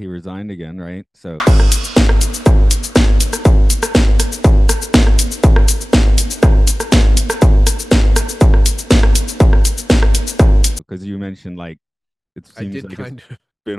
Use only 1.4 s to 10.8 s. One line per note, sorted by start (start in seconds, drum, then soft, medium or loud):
1.47 kick loud
1.47 crash medium
1.47 shaker soft
1.60 cross-stick medium
1.72 closed hi-hat loud
1.72 shaker medium
1.84 shaker soft
1.97 kick loud
1.97 snare loud
1.97 shaker soft
2.09 cross-stick medium
2.21 closed hi-hat loud
2.21 shaker medium
2.34 shaker soft
2.46 kick loud
2.46 cross-stick medium
2.46 shaker soft
2.71 closed hi-hat loud
2.71 shaker medium
2.84 shaker soft
2.96 kick loud
2.96 cross-stick medium
2.96 snare loud
2.96 shaker soft
3.20 closed hi-hat loud
3.20 shaker medium
3.33 cross-stick medium
3.33 shaker soft
3.45 kick loud
3.45 shaker soft
3.70 closed hi-hat loud
3.70 shaker medium
3.83 cross-stick medium
3.83 shaker soft
3.95 kick loud
3.95 snare loud
3.95 shaker soft
4.20 cross-stick medium
4.20 closed hi-hat loud
4.20 shaker medium
4.32 shaker soft
4.44 kick loud
4.44 shaker soft
4.69 cross-stick medium
4.69 closed hi-hat loud
4.69 shaker medium
4.82 shaker soft
4.94 kick loud
4.94 snare loud
4.94 shaker soft
5.07 cross-stick medium
5.19 closed hi-hat loud
5.19 shaker medium
5.32 shaker soft
5.44 kick loud
5.44 shaker soft
5.56 cross-stick medium
5.68 closed hi-hat loud
5.68 shaker medium
5.81 shaker soft
5.93 kick loud
5.93 cross-stick medium
5.93 snare loud
5.93 shaker soft
6.18 closed hi-hat loud
6.18 shaker medium
6.31 shaker soft
6.43 kick loud
6.43 cross-stick medium
6.43 shaker soft
6.67 closed hi-hat loud
6.67 shaker medium
6.80 cross-stick medium
6.80 shaker soft
6.92 kick loud
6.92 snare loud
6.92 shaker soft
7.17 closed hi-hat loud
7.17 shaker medium
7.30 cross-stick medium
7.30 shaker soft
7.42 kick loud
7.42 shaker soft
7.67 cross-stick medium
7.67 closed hi-hat loud
7.67 shaker medium
7.79 shaker soft
7.91 kick loud
7.91 snare loud
7.91 shaker soft
8.16 cross-stick medium
8.16 closed hi-hat loud
8.16 shaker medium
8.29 shaker soft
8.41 kick loud
8.41 shaker soft
8.54 cross-stick medium
8.66 closed hi-hat loud
8.66 shaker medium
8.78 shaker soft
8.91 kick loud
8.91 snare loud
8.91 shaker soft
9.03 cross-stick medium
9.15 closed hi-hat loud
9.15 shaker medium
9.28 shaker soft
9.40 kick loud
9.40 shaker soft
9.53 cross-stick medium
9.65 closed hi-hat loud
9.65 shaker medium
9.78 shaker soft
9.90 kick loud
9.90 snare loud
9.90 shaker soft
10.03 cross-stick medium
10.15 closed hi-hat loud
10.15 shaker medium
10.27 shaker soft
10.39 kick loud
10.39 cross-stick medium
10.39 shaker soft
10.64 closed hi-hat loud
10.64 shaker medium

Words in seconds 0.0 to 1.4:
he resigned again, right? So